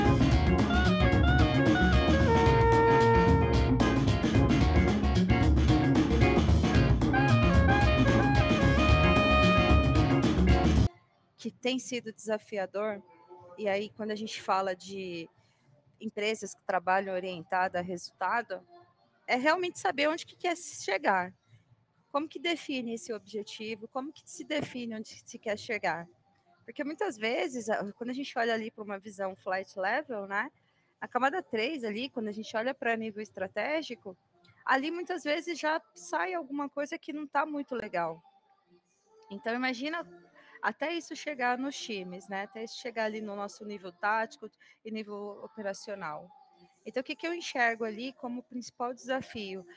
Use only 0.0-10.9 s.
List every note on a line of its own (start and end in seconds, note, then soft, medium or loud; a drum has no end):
0.04 0.28 A#1 loud
0.04 0.13 C#3 medium
0.04 0.19 C#4 medium
0.04 0.19 F4 medium
0.04 0.19 G#4 medium
0.04 0.19 C5 medium
0.04 muted clean electric guitar stroke soft
0.04 open hi-hat medium
0.04 low conga medium
0.04 shekere soft
0.19 0.27 C#3 medium
0.19 0.31 G#3 medium
0.19 0.31 C#4 medium
0.19 0.32 F4 medium
0.19 snare medium
0.19 closed hi-hat soft
0.19 high conga medium
0.31 0.54 D#2 loud
0.31 0.47 A#3 medium
0.31 0.46 C#4 medium
0.31 0.45 F#4 medium
0.31 kick medium
0.31 closed hi-hat medium
0.31 shekere medium
0.46 0.53 F#3 medium
0.46 0.62 C#4 loud
0.46 0.62 F4 medium
0.46 0.62 F#4 medium
0.46 0.63 A#4 loud
0.46 muted clean electric guitar stroke soft
0.46 kick medium
0.46 closed hi-hat soft
0.58 0.73 G#3 medium
0.58 snare soft
0.58 closed hi-hat medium
0.58 high conga medium
0.58 shekere soft
0.70 0.83 C#2 medium
0.70 0.85 F#4 medium
0.70 0.90 F#5 medium
0.70 closed hi-hat soft
0.74 0.85 C#4 soft
0.74 snare soft
0.85 0.99 F#3 medium
0.85 muted fingered electric bass stroke soft
0.85 muted clean electric guitar stroke soft
0.85 closed hi-hat medium
0.85 shekere medium
0.89 1.06 D#5 loud
1.00 1.11 A#1 loud
1.00 1.16 C#4 medium
1.00 1.16 F4 medium
1.00 1.15 F#4 medium
1.00 1.16 F#4 medium
1.00 1.17 A#4 medium
1.00 kick medium
1.05 1.21 C#5 medium
1.12 1.35 C#2 medium
1.12 1.20 D#3 medium
1.12 closed hi-hat medium
1.12 high conga medium
1.12 low conga medium
1.12 shekere soft
1.23 1.43 F#5 medium
1.23 closed hi-hat soft
1.28 1.34 C#3 medium
1.28 muted clean electric guitar stroke soft
1.28 high conga medium
1.39 1.47 D#3 medium
1.39 1.54 A#3 medium
1.39 1.52 C#4 medium
1.39 1.52 F#4 medium
1.39 1.58 D#5 medium
1.39 kick medium
1.39 closed hi-hat medium
1.39 shekere medium
1.53 1.60 C#3 medium
1.53 1.65 C#4 medium
1.53 1.66 F4 medium
1.53 1.66 F#4 medium
1.53 muted clean electric guitar stroke soft
1.53 closed hi-hat soft
1.57 1.66 A#4 medium
1.57 1.74 C#5 medium
1.65 1.73 D#3 medium
1.65 muted clean electric guitar stroke soft
1.65 snare medium
1.65 closed hi-hat soft
1.65 high conga medium
1.65 shekere soft
1.75 1.95 F#5 loud
1.80 2.03 C#2 medium
1.80 1.94 F#3 medium
1.80 muted clean electric guitar stroke soft
1.80 snare soft
1.80 closed hi-hat soft
1.91 2.07 A#3 medium
1.91 2.10 C#4 medium
1.91 2.11 F4 medium
1.91 2.07 F#4 medium
1.91 2.11 F#4 medium
1.91 2.11 A#4 medium
1.91 2.10 D#5 loud
1.91 kick medium
1.91 closed hi-hat medium
1.91 high conga medium
1.91 shekere medium
2.07 2.18 D#2 medium
2.07 muted clean electric guitar stroke soft
2.07 snare medium
2.07 closed hi-hat soft
2.13 2.29 C#5 medium
2.19 2.32 D#2 loud
2.19 muted clean electric guitar stroke soft
2.19 snare soft
2.19 open hi-hat medium
2.19 low conga medium
2.19 shekere soft
2.28 3.85 A#4 loud
2.34 2.41 D#3 medium
2.34 2.46 C#4 soft
2.34 2.46 F#4 soft
2.34 snare medium
2.34 closed hi-hat soft
2.34 high conga medium
2.46 2.91 A#1 loud
2.46 2.60 C#3 medium
2.46 2.61 F3 medium
2.46 2.62 G#3 medium
2.46 2.59 C#4 medium
2.46 2.61 C#4 medium
2.46 2.60 F4 medium
2.46 2.61 F4 medium
2.46 2.60 G#4 medium
2.46 2.60 C5 medium
2.46 kick medium
2.46 closed hi-hat medium
2.46 shekere medium
2.61 muted clean electric guitar stroke soft
2.61 kick medium
2.72 2.81 D#3 medium
2.72 closed hi-hat medium
2.72 high conga loud
2.72 shekere soft
2.87 3.02 C#3 medium
2.87 2.99 G#3 soft
2.87 2.99 C#4 soft
2.87 3.03 C#4 medium
2.87 2.99 F4 medium
2.87 3.04 F4 medium
2.87 3.04 G#4 medium
2.87 3.04 C5 medium
2.87 snare soft
3.00 3.13 A#2 medium
3.00 muted clean electric guitar stroke soft
3.00 closed hi-hat medium
3.00 shekere medium
3.14 3.21 F3 medium
3.14 3.30 G#3 soft
3.14 3.30 C#4 medium
3.14 3.29 F4 medium
3.14 kick medium
3.14 snare soft
3.27 3.40 F2 medium
3.27 3.41 C#3 medium
3.27 closed hi-hat medium
3.27 high conga medium
3.27 low conga medium
3.27 shekere soft
3.41 3.52 C#4 medium
3.41 3.53 F4 medium
3.41 3.52 G#4 medium
3.41 3.53 C5 medium
3.41 muted fingered electric bass stroke soft
3.41 muted clean electric guitar stroke soft
3.41 high conga medium
3.53 3.66 C#2 loud
3.53 3.68 F3 medium
3.53 3.69 G#3 medium
3.53 3.68 C#4 medium
3.53 3.68 F4 medium
3.53 kick medium
3.53 closed hi-hat medium
3.53 shekere medium
3.69 4.24 A#1 medium
3.69 3.83 C3 medium
3.69 muted clean electric guitar stroke soft
3.80 3.98 C#4 medium
3.80 3.98 F4 medium
3.80 3.98 G#4 medium
3.80 3.98 C5 medium
3.80 muted clean electric guitar stroke soft
3.80 snare medium
3.80 closed hi-hat medium
3.80 high conga loud
3.80 shekere soft
3.96 4.10 C#3 medium
3.96 muted clean electric guitar stroke soft
3.96 snare soft
3.96 closed hi-hat soft
4.07 4.22 F3 medium
4.07 4.22 G#3 medium
4.07 4.22 F4 medium
4.07 muted clean electric guitar stroke medium
4.07 closed hi-hat medium
4.07 low conga medium
4.07 shekere medium
4.23 4.29 D#3 medium
4.23 muted clean electric guitar stroke soft
4.23 snare medium
4.23 closed hi-hat soft
4.34 4.57 A#1 medium
4.34 4.43 C#3 medium
4.34 4.47 C#4 medium
4.34 4.47 F4 medium
4.34 4.48 G#4 medium
4.34 4.48 C5 medium
4.34 muted clean electric guitar stroke soft
4.34 closed hi-hat medium
4.34 low conga medium
4.34 shekere soft
4.49 4.56 C#3 medium
4.49 4.60 G#3 soft
4.49 4.59 C#4 soft
4.49 4.60 F4 medium
4.49 snare medium
4.49 closed hi-hat soft
4.60 4.84 D#2 loud
4.60 4.75 D#3 medium
4.60 4.75 A#3 medium
4.60 4.75 C#4 medium
4.60 4.75 F#4 medium
4.60 kick medium
4.60 closed hi-hat medium
4.60 shekere medium
4.74 4.82 F#3 medium
4.74 4.90 C#4 medium
4.74 4.90 F4 medium
4.74 4.90 F#4 medium
4.74 4.91 A#4 loud
4.74 muted clean electric guitar stroke soft
4.74 kick medium
4.74 snare soft
4.74 closed hi-hat soft
4.88 5.03 G#3 medium
4.88 snare soft
4.88 closed hi-hat medium
4.88 high conga medium
4.88 shekere soft
5.03 5.13 C#2 medium
5.03 5.14 A#3 soft
5.03 5.14 C#4 medium
5.03 5.15 F#4 medium
5.03 closed hi-hat soft
5.15 5.29 F#3 medium
5.15 muted clean electric guitar stroke soft
5.15 muted fingered electric bass stroke soft
5.15 closed hi-hat medium
5.15 shekere medium
5.28 5.39 A#1 medium
5.28 5.45 A#3 medium
5.28 5.44 C#4 medium
5.28 5.44 F4 medium
5.28 5.44 F#4 medium
5.28 5.45 A#4 loud
5.28 kick medium
5.41 5.64 C#2 medium
5.41 5.50 D#3 medium
5.41 closed hi-hat soft
5.41 high conga medium
5.41 low conga medium
5.41 shekere soft
5.56 muted clean electric guitar stroke soft
5.56 snare soft
5.56 closed hi-hat soft
5.56 high conga medium
5.68 5.83 D#3 medium
5.68 5.77 D#3 medium
5.68 5.83 A#3 medium
5.68 5.83 C#4 medium
5.68 5.83 F#4 medium
5.68 kick medium
5.68 closed hi-hat medium
5.68 high conga medium
5.68 shekere medium
5.82 5.90 C#3 medium
5.82 5.93 C#4 medium
5.82 5.93 F4 medium
5.82 5.93 F#4 medium
5.82 5.94 A#4 medium
5.82 muted clean electric guitar stroke soft
5.82 closed hi-hat soft
5.95 6.04 D#3 medium
5.95 muted clean electric guitar stroke soft
5.95 snare medium
5.95 closed hi-hat soft
5.95 high conga medium
5.95 shekere soft
6.10 6.32 C#2 medium
6.10 6.24 A#3 medium
6.10 muted clean electric guitar stroke medium
6.10 snare soft
6.10 closed hi-hat soft
6.21 6.37 D#3 medium
6.21 6.37 A#3 medium
6.21 6.38 C#4 loud
6.21 6.37 C#4 medium
6.21 6.38 F4 medium
6.21 6.39 F#4 loud
6.21 6.37 F#4 medium
6.21 6.39 G#4 loud
6.21 kick medium
6.21 snare soft
6.21 closed hi-hat medium
6.21 high conga medium
6.21 shekere medium
6.36 6.47 D#2 medium
6.36 muted clean electric guitar stroke soft
6.36 snare medium
6.36 closed hi-hat soft
6.48 6.60 D#2 loud
6.48 muted clean electric guitar stroke medium
6.48 open hi-hat medium
6.48 low conga medium
6.48 shekere soft
6.62 6.70 D#3 medium
6.62 6.74 A#3 medium
6.62 6.74 C#4 medium
6.62 6.75 F#4 medium
6.62 snare medium
6.62 closed hi-hat soft
6.73 7.20 A#1 loud
6.73 6.89 C#3 medium
6.73 6.89 G#3 medium
6.73 6.87 C#4 medium
6.73 6.89 C#4 loud
6.73 6.88 F4 medium
6.73 6.89 F4 loud
6.73 6.88 G#4 medium
6.73 6.88 C5 medium
6.73 kick medium
6.73 closed hi-hat medium
6.73 shekere medium
6.90 muted clean electric guitar stroke soft
6.90 kick medium
7.01 7.10 D#3 medium
7.01 closed hi-hat medium
7.01 high conga medium
7.01 shekere soft
7.13 7.30 C#4 medium
7.13 7.26 C#4 soft
7.13 7.31 F4 medium
7.13 7.27 F4 medium
7.13 7.31 G#4 medium
7.13 7.31 C5 medium
7.13 7.33 G#5 medium
7.18 7.31 C#3 medium
7.27 7.42 A#2 loud
7.27 muted clean electric guitar stroke soft
7.27 closed hi-hat medium
7.27 shekere medium
7.31 7.51 D#5 medium
7.42 7.50 F3 medium
7.42 7.58 C#4 soft
7.42 7.57 F4 medium
7.42 kick medium
7.42 snare soft
7.50 7.65 C#5 medium
7.50 closed hi-hat medium
7.54 7.69 F2 medium
7.54 muted clean electric guitar stroke medium
7.54 high conga medium
7.54 low conga medium
7.54 shekere soft
7.68 7.80 C#4 medium
7.68 7.80 F4 medium
7.68 7.80 G#4 medium
7.68 7.80 C#5 medium
7.68 7.83 G#5 loud
7.68 muted clean electric guitar stroke soft
7.68 muted fingered electric bass stroke soft
7.68 snare soft
7.68 high conga loud
7.81 7.94 C#2 loud
7.81 7.96 G#3 medium
7.81 7.95 C#4 medium
7.81 7.95 F4 medium
7.81 kick medium
7.81 closed hi-hat medium
7.81 shekere medium
7.86 8.01 D#5 medium
7.96 8.52 A#1 medium
7.96 8.11 C3 medium
7.96 muted clean electric guitar stroke soft
7.96 snare soft
8.05 8.25 C#4 medium
8.05 8.25 F4 medium
8.05 8.25 G#4 medium
8.05 8.25 C5 medium
8.05 8.23 C#5 medium
8.05 muted clean electric guitar stroke soft
8.05 snare medium
8.05 closed hi-hat medium
8.05 high conga loud
8.11 shekere soft
8.21 8.38 C#3 medium
8.21 8.43 G#5 medium
8.21 muted clean electric guitar stroke soft
8.21 closed hi-hat soft
8.35 8.51 G#3 medium
8.35 8.51 C#4 medium
8.35 8.50 F4 medium
8.35 kick medium
8.35 closed hi-hat medium
8.35 low conga medium
8.35 shekere medium
8.41 8.61 D#5 medium
8.49 8.56 D#3 medium
8.49 muted clean electric guitar stroke soft
8.49 snare medium
8.49 closed hi-hat soft
8.59 8.85 C#2 loud
8.59 8.70 C#3 medium
8.59 8.75 C#4 medium
8.59 8.75 F4 medium
8.59 8.75 G#4 medium
8.59 8.76 C5 medium
8.59 8.79 C#5 loud
8.59 open hi-hat medium
8.59 low conga medium
8.63 muted clean electric guitar stroke soft
8.63 shekere soft
8.76 8.88 C#4 soft
8.76 8.89 F4 medium
8.76 10.31 D#5 loud
8.76 muted clean electric guitar stroke medium
8.76 snare medium
8.76 closed hi-hat soft
8.89 9.11 D#2 loud
8.89 9.04 D#3 medium
8.89 9.03 A#3 medium
8.89 9.02 C#4 loud
8.89 9.03 F#4 medium
8.89 kick medium
8.89 closed hi-hat medium
8.89 shekere medium
9.03 9.10 F#3 medium
9.03 9.18 C#4 medium
9.03 9.19 F4 medium
9.03 9.19 F#4 medium
9.03 9.19 A#4 medium
9.03 muted clean electric guitar stroke soft
9.03 kick medium
9.03 closed hi-hat soft
9.16 9.29 G#3 medium
9.16 closed hi-hat medium
9.16 high conga loud
9.16 shekere soft
9.29 9.40 C#2 medium
9.29 9.41 A#3 soft
9.29 9.41 C#4 medium
9.29 9.41 F#4 medium
9.29 closed hi-hat soft
9.41 9.56 F#3 medium
9.41 muted clean electric guitar stroke soft
9.41 muted fingered electric bass stroke soft
9.41 snare soft
9.41 closed hi-hat medium
9.41 shekere loud
9.55 9.67 A#1 medium
9.55 9.71 C#4 loud
9.55 9.71 F4 medium
9.55 9.72 F#4 loud
9.55 9.72 F#4 medium
9.55 9.72 A#4 loud
9.55 kick medium
9.55 snare soft
9.59 9.73 A#3 medium
9.59 9.73 C#4 medium
9.69 9.92 C#2 medium
9.69 9.76 D#3 medium
9.69 closed hi-hat medium
9.69 high conga medium
9.69 low conga medium
9.69 shekere soft
9.83 9.90 C#3 medium
9.83 muted clean electric guitar stroke soft
9.83 closed hi-hat soft
9.83 high conga medium
9.95 10.03 D#3 loud
9.95 10.11 D#3 medium
9.95 10.12 A#3 medium
9.95 10.11 C#4 medium
9.95 10.12 F#4 medium
9.95 kick medium
9.95 closed hi-hat medium
9.95 high conga medium
9.95 shekere loud
10.09 10.17 C#3 medium
10.09 10.21 C#4 medium
10.09 10.21 F4 medium
10.09 10.21 F#4 medium
10.09 10.21 A#4 medium
10.09 muted clean electric guitar stroke soft
10.09 closed hi-hat soft
10.23 10.31 D#3 medium
10.23 muted clean electric guitar stroke soft
10.23 snare medium
10.23 closed hi-hat soft
10.23 high conga medium
10.23 shekere soft
10.37 10.60 C#2 medium
10.37 10.51 F#3 medium
10.37 muted clean electric guitar stroke soft
10.37 closed hi-hat soft
10.47 10.64 D#3 medium
10.47 10.65 A#3 medium
10.47 10.66 C#4 loud
10.47 10.65 C#4 medium
10.47 10.66 F4 loud
10.47 10.66 F#4 loud
10.47 10.65 F#4 medium
10.47 10.66 A#4 loud
10.47 kick medium
10.47 closed hi-hat medium
10.47 shekere medium
10.63 10.74 D#2 loud
10.63 muted clean electric guitar stroke soft
10.63 snare medium
10.63 closed hi-hat soft
10.75 10.87 C2 loud
10.75 muted clean electric guitar stroke soft
10.75 open hi-hat medium
10.75 low conga medium
10.75 shekere soft